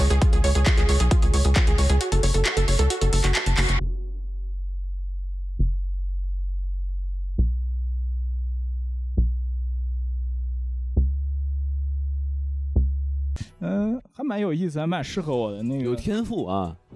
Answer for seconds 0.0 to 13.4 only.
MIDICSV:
0, 0, Header, 1, 4, 480
1, 0, Start_track
1, 0, Key_signature, 3, "minor"
1, 0, Tempo, 447761
1, 233, Time_signature, 4, 2, 24, 8
1, 14326, End_track
2, 0, Start_track
2, 0, Title_t, "Synth pluck"
2, 0, Program_c, 0, 84
2, 111, Note_on_c, 0, 68, 103
2, 177, Note_off_c, 0, 68, 0
2, 232, Note_on_c, 0, 65, 86
2, 298, Note_off_c, 0, 65, 0
2, 352, Note_on_c, 0, 68, 99
2, 391, Note_off_c, 0, 68, 0
2, 471, Note_on_c, 0, 73, 108
2, 537, Note_off_c, 0, 73, 0
2, 591, Note_on_c, 0, 68, 101
2, 657, Note_off_c, 0, 68, 0
2, 712, Note_on_c, 0, 65, 84
2, 811, Note_off_c, 0, 65, 0
2, 830, Note_on_c, 0, 68, 103
2, 897, Note_off_c, 0, 68, 0
2, 951, Note_on_c, 0, 73, 81
2, 1050, Note_off_c, 0, 73, 0
2, 1071, Note_on_c, 0, 68, 101
2, 1137, Note_off_c, 0, 68, 0
2, 1191, Note_on_c, 0, 65, 85
2, 1290, Note_off_c, 0, 65, 0
2, 1311, Note_on_c, 0, 68, 78
2, 1377, Note_off_c, 0, 68, 0
2, 1432, Note_on_c, 0, 73, 77
2, 1530, Note_off_c, 0, 73, 0
2, 1552, Note_on_c, 0, 68, 76
2, 1618, Note_off_c, 0, 68, 0
2, 1672, Note_on_c, 0, 65, 82
2, 1771, Note_off_c, 0, 65, 0
2, 1792, Note_on_c, 0, 68, 106
2, 1831, Note_off_c, 0, 68, 0
2, 1912, Note_on_c, 0, 73, 80
2, 2011, Note_off_c, 0, 73, 0
2, 2032, Note_on_c, 0, 68, 103
2, 2098, Note_off_c, 0, 68, 0
2, 2152, Note_on_c, 0, 66, 82
2, 2251, Note_off_c, 0, 66, 0
2, 2272, Note_on_c, 0, 69, 76
2, 2338, Note_off_c, 0, 69, 0
2, 2392, Note_on_c, 0, 73, 77
2, 2432, Note_off_c, 0, 73, 0
2, 2511, Note_on_c, 0, 69, 74
2, 2610, Note_off_c, 0, 69, 0
2, 2631, Note_on_c, 0, 66, 85
2, 2730, Note_off_c, 0, 66, 0
2, 2751, Note_on_c, 0, 69, 103
2, 2791, Note_off_c, 0, 69, 0
2, 2872, Note_on_c, 0, 73, 83
2, 2970, Note_off_c, 0, 73, 0
2, 2992, Note_on_c, 0, 69, 100
2, 3058, Note_off_c, 0, 69, 0
2, 3111, Note_on_c, 0, 66, 84
2, 3177, Note_off_c, 0, 66, 0
2, 3232, Note_on_c, 0, 69, 80
2, 3298, Note_off_c, 0, 69, 0
2, 3352, Note_on_c, 0, 69, 79
2, 3451, Note_off_c, 0, 69, 0
2, 3473, Note_on_c, 0, 66, 77
2, 3538, Note_off_c, 0, 66, 0
2, 3594, Note_on_c, 0, 81, 82
2, 3659, Note_off_c, 0, 81, 0
2, 3713, Note_on_c, 0, 81, 79
2, 3752, Note_off_c, 0, 81, 0
2, 3833, Note_on_c, 0, 66, 102
2, 3898, Note_off_c, 0, 66, 0
2, 3952, Note_on_c, 0, 85, 106
2, 4018, Note_off_c, 0, 85, 0
2, 14326, End_track
3, 0, Start_track
3, 0, Title_t, "Analog synth bass"
3, 0, Program_c, 1, 38
3, 112, Note_on_c, 1, 37, 92
3, 207, Note_off_c, 1, 37, 0
3, 352, Note_on_c, 1, 37, 83
3, 447, Note_off_c, 1, 37, 0
3, 473, Note_on_c, 1, 37, 104
3, 568, Note_off_c, 1, 37, 0
3, 593, Note_on_c, 1, 37, 93
3, 688, Note_off_c, 1, 37, 0
3, 832, Note_on_c, 1, 37, 89
3, 927, Note_off_c, 1, 37, 0
3, 952, Note_on_c, 1, 37, 104
3, 1047, Note_off_c, 1, 37, 0
3, 1073, Note_on_c, 1, 35, 96
3, 1168, Note_off_c, 1, 35, 0
3, 1313, Note_on_c, 1, 37, 85
3, 1408, Note_off_c, 1, 37, 0
3, 1433, Note_on_c, 1, 37, 101
3, 1528, Note_off_c, 1, 37, 0
3, 1553, Note_on_c, 1, 37, 93
3, 1648, Note_off_c, 1, 37, 0
3, 1792, Note_on_c, 1, 37, 86
3, 1887, Note_off_c, 1, 37, 0
3, 1912, Note_on_c, 1, 37, 98
3, 2007, Note_off_c, 1, 37, 0
3, 2032, Note_on_c, 1, 37, 91
3, 2127, Note_off_c, 1, 37, 0
3, 2271, Note_on_c, 1, 30, 83
3, 2367, Note_off_c, 1, 30, 0
3, 2392, Note_on_c, 1, 30, 99
3, 2487, Note_off_c, 1, 30, 0
3, 2511, Note_on_c, 1, 30, 92
3, 2607, Note_off_c, 1, 30, 0
3, 2751, Note_on_c, 1, 30, 92
3, 2847, Note_off_c, 1, 30, 0
3, 2871, Note_on_c, 1, 30, 103
3, 2967, Note_off_c, 1, 30, 0
3, 2991, Note_on_c, 1, 37, 96
3, 3087, Note_off_c, 1, 37, 0
3, 3232, Note_on_c, 1, 30, 86
3, 3327, Note_off_c, 1, 30, 0
3, 3352, Note_on_c, 1, 30, 101
3, 3447, Note_off_c, 1, 30, 0
3, 3471, Note_on_c, 1, 30, 96
3, 3567, Note_off_c, 1, 30, 0
3, 3711, Note_on_c, 1, 30, 86
3, 3807, Note_off_c, 1, 30, 0
3, 3832, Note_on_c, 1, 30, 102
3, 3927, Note_off_c, 1, 30, 0
3, 3953, Note_on_c, 1, 30, 89
3, 4048, Note_off_c, 1, 30, 0
3, 4073, Note_on_c, 1, 30, 88
3, 5968, Note_off_c, 1, 30, 0
3, 5992, Note_on_c, 1, 30, 86
3, 7888, Note_off_c, 1, 30, 0
3, 7912, Note_on_c, 1, 35, 89
3, 9808, Note_off_c, 1, 35, 0
3, 9832, Note_on_c, 1, 35, 89
3, 11728, Note_off_c, 1, 35, 0
3, 11753, Note_on_c, 1, 37, 87
3, 13649, Note_off_c, 1, 37, 0
3, 13673, Note_on_c, 1, 37, 87
3, 14326, Note_off_c, 1, 37, 0
3, 14326, End_track
4, 0, Start_track
4, 0, Title_t, "Drums"
4, 112, Note_on_c, 9, 42, 52
4, 219, Note_off_c, 9, 42, 0
4, 231, Note_on_c, 9, 36, 115
4, 232, Note_on_c, 9, 42, 98
4, 338, Note_off_c, 9, 36, 0
4, 339, Note_off_c, 9, 42, 0
4, 352, Note_on_c, 9, 42, 55
4, 459, Note_off_c, 9, 42, 0
4, 472, Note_on_c, 9, 46, 100
4, 579, Note_off_c, 9, 46, 0
4, 592, Note_on_c, 9, 42, 54
4, 699, Note_off_c, 9, 42, 0
4, 711, Note_on_c, 9, 36, 111
4, 711, Note_on_c, 9, 39, 121
4, 711, Note_on_c, 9, 42, 94
4, 818, Note_off_c, 9, 36, 0
4, 819, Note_off_c, 9, 39, 0
4, 819, Note_off_c, 9, 42, 0
4, 831, Note_on_c, 9, 39, 35
4, 831, Note_on_c, 9, 42, 51
4, 938, Note_off_c, 9, 39, 0
4, 938, Note_off_c, 9, 42, 0
4, 951, Note_on_c, 9, 46, 102
4, 1059, Note_off_c, 9, 46, 0
4, 1072, Note_on_c, 9, 42, 59
4, 1179, Note_off_c, 9, 42, 0
4, 1191, Note_on_c, 9, 36, 109
4, 1191, Note_on_c, 9, 42, 97
4, 1299, Note_off_c, 9, 36, 0
4, 1299, Note_off_c, 9, 42, 0
4, 1312, Note_on_c, 9, 42, 53
4, 1419, Note_off_c, 9, 42, 0
4, 1432, Note_on_c, 9, 46, 101
4, 1539, Note_off_c, 9, 46, 0
4, 1552, Note_on_c, 9, 42, 55
4, 1659, Note_off_c, 9, 42, 0
4, 1671, Note_on_c, 9, 36, 112
4, 1671, Note_on_c, 9, 39, 120
4, 1671, Note_on_c, 9, 42, 96
4, 1778, Note_off_c, 9, 36, 0
4, 1778, Note_off_c, 9, 39, 0
4, 1778, Note_off_c, 9, 42, 0
4, 1792, Note_on_c, 9, 42, 53
4, 1899, Note_off_c, 9, 42, 0
4, 1911, Note_on_c, 9, 46, 101
4, 2019, Note_off_c, 9, 46, 0
4, 2032, Note_on_c, 9, 42, 55
4, 2139, Note_off_c, 9, 42, 0
4, 2152, Note_on_c, 9, 42, 102
4, 2259, Note_off_c, 9, 42, 0
4, 2272, Note_on_c, 9, 42, 54
4, 2380, Note_off_c, 9, 42, 0
4, 2392, Note_on_c, 9, 46, 103
4, 2500, Note_off_c, 9, 46, 0
4, 2513, Note_on_c, 9, 42, 56
4, 2620, Note_off_c, 9, 42, 0
4, 2633, Note_on_c, 9, 39, 121
4, 2633, Note_on_c, 9, 42, 102
4, 2740, Note_off_c, 9, 39, 0
4, 2740, Note_off_c, 9, 42, 0
4, 2753, Note_on_c, 9, 42, 55
4, 2860, Note_off_c, 9, 42, 0
4, 2872, Note_on_c, 9, 46, 104
4, 2980, Note_off_c, 9, 46, 0
4, 2992, Note_on_c, 9, 42, 59
4, 3099, Note_off_c, 9, 42, 0
4, 3112, Note_on_c, 9, 42, 101
4, 3219, Note_off_c, 9, 42, 0
4, 3232, Note_on_c, 9, 42, 57
4, 3339, Note_off_c, 9, 42, 0
4, 3352, Note_on_c, 9, 46, 105
4, 3460, Note_off_c, 9, 46, 0
4, 3473, Note_on_c, 9, 39, 36
4, 3473, Note_on_c, 9, 42, 56
4, 3580, Note_off_c, 9, 39, 0
4, 3580, Note_off_c, 9, 42, 0
4, 3592, Note_on_c, 9, 39, 120
4, 3592, Note_on_c, 9, 42, 97
4, 3700, Note_off_c, 9, 39, 0
4, 3700, Note_off_c, 9, 42, 0
4, 3712, Note_on_c, 9, 42, 55
4, 3820, Note_off_c, 9, 42, 0
4, 3833, Note_on_c, 9, 39, 92
4, 3833, Note_on_c, 9, 46, 101
4, 3940, Note_off_c, 9, 39, 0
4, 3940, Note_off_c, 9, 46, 0
4, 3953, Note_on_c, 9, 42, 55
4, 4061, Note_off_c, 9, 42, 0
4, 4073, Note_on_c, 9, 49, 81
4, 4180, Note_off_c, 9, 49, 0
4, 14326, End_track
0, 0, End_of_file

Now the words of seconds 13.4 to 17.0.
嗯、还蛮有意思，还蛮适合我的那个。有天赋啊，